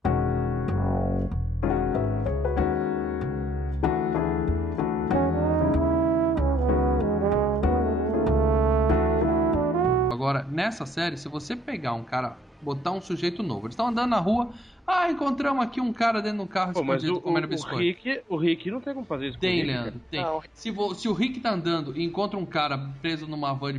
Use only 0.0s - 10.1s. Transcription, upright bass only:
X:1
M:4/4
L:1/8
Q:"Swing 16ths" 1/4=95
K:E
V:1 name="Upright bass" clef=bass
E,,,2 F,,,2 E,,,2 G,,, C,, | D,,2 C,,2 =D,,2 E,, D,, | E,,2 D,,2 C,,2 E,, C,, | D,,2 C,,2 =D,,2 E,, B,,, |]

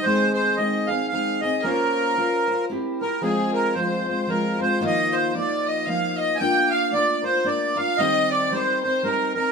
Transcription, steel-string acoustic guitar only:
X:1
M:3/4
L:1/8
Q:"Swing" 1/4=113
K:Ab
V:1 name="Steel-string acoustic guitar"
[A,CEA]2 [A,CEA] [CEA] [A,CEA] [CEA] | [B,DFBc]2 [DFBc] [FBc] [C=EGB] [EGB] | [K:Fdor] [F,A,CF]2 [F,A,CF] [A,CF] [F,A,CF] [A,CF] | [E,F,B,EF]2 [F,B,EF]2 [F,B,EF]2 |
[B,DFB]2 [B,DFB] [DFB] [B,DFB] [DFB] | [E,G,CEB]2 [G,CEB] [CEB] [G,CEB] [CEB] |]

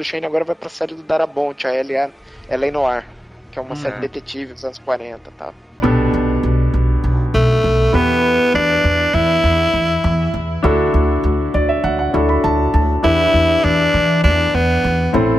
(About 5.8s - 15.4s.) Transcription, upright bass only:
X:1
M:4/4
L:1/8
Q:1/4=100
K:Em
V:1 name="Upright bass" clef=bass
B,,, B,,, B,,, B,,, B,,, B,,, B,,, E,,- | E,, E,, E,, E,, E,, E,, E,, E,, | D,, D,, D,, D,, D,, D,, D,, D,, | E,, E,, E,, E, E,, E,, E,, A,,, |]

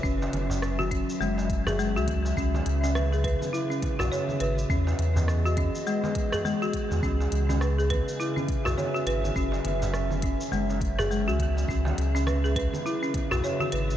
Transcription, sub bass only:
X:1
M:4/4
L:1/16
Q:"Swing 16ths" 1/4=103
K:C#m
V:1 name="Sub bass" clef=bass
F,,,2 F,,,4- F,,, z F,,,4- F,,, C,,3 | C,,2 C,,4- C,, z4 B,,, z2 G,,,2 | E,,2 E,,4- E,, z8 E,, | C,,2 C,,4- C,, z4 B,,, z2 G,,,2 |
F,,,2 F,,,4- F,,, z F,,,4- F,,, C,,3 | C,,2 C,,4- C,, z4 B,,, z2 G,,,2 |]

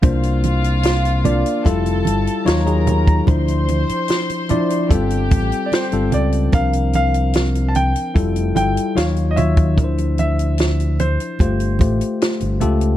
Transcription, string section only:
X:1
M:4/4
L:1/8
Q:1/4=74
K:Cmix
V:1 name="String section"
[Ff]4 [Aa]2 [Bb]2 | [cc']4 [Gg]4 | z8 | z8 |]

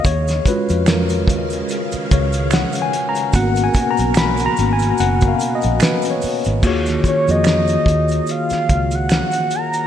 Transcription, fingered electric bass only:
X:1
M:4/4
L:1/16
Q:"Swing 16ths" 1/4=73
K:Ebm
V:1 name="Fingered electric bass" clef=bass
E,,2 z F,,3 E,,2 z2 D,,3 z3 | A,,,2 z C,,3 A,,,2 G,,,2 z B,,, z3 A,,, | E,,2 z F,,3 E,,2 z2 D,,3 z3 |]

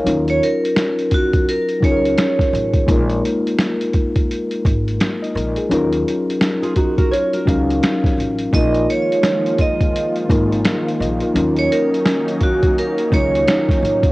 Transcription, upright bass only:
X:1
M:4/4
L:1/16
Q:"Swing 16ths" 1/4=85
K:Ebm
V:1 name="Upright bass" clef=bass
E,,2 z8 D,,2 z2 =A,,,2 | B,,,2 z8 A,,,2 z2 B,,, z | E,,2 z8 D,,2 z2 =A,,,2 | B,,,2 z8 A,,,2 z2 B,,, z |
E,,2 z8 D,,2 z2 =A,,,2 |]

